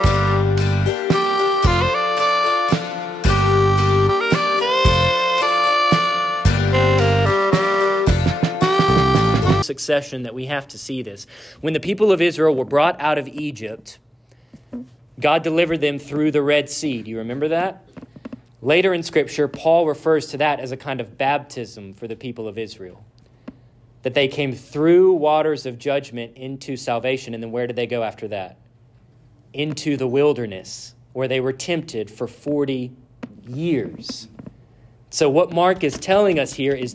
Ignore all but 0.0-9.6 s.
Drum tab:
RD |x--x--x--|x--x--x--|x--x--x--|x--x--x--|
SD |------o--|------o--|------o--|------o--|
BD |o--------|o--------|o--------|o--------|

RD |x--x--x--|---------|
SD |------o--|ooooooooo|
BD |o--------|o--------|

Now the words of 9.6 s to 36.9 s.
succession that we have to see this. When the people of Israel were brought out of Egypt, God delivered them through the Red Sea. Do you remember that? Later in Scripture, Paul refers to that as a kind of baptism for the people of Israel. That they came through waters of judgment into salvation, and then where did they go after that? Into the wilderness, where they were tempted for 40 years. So, what Mark is telling us here is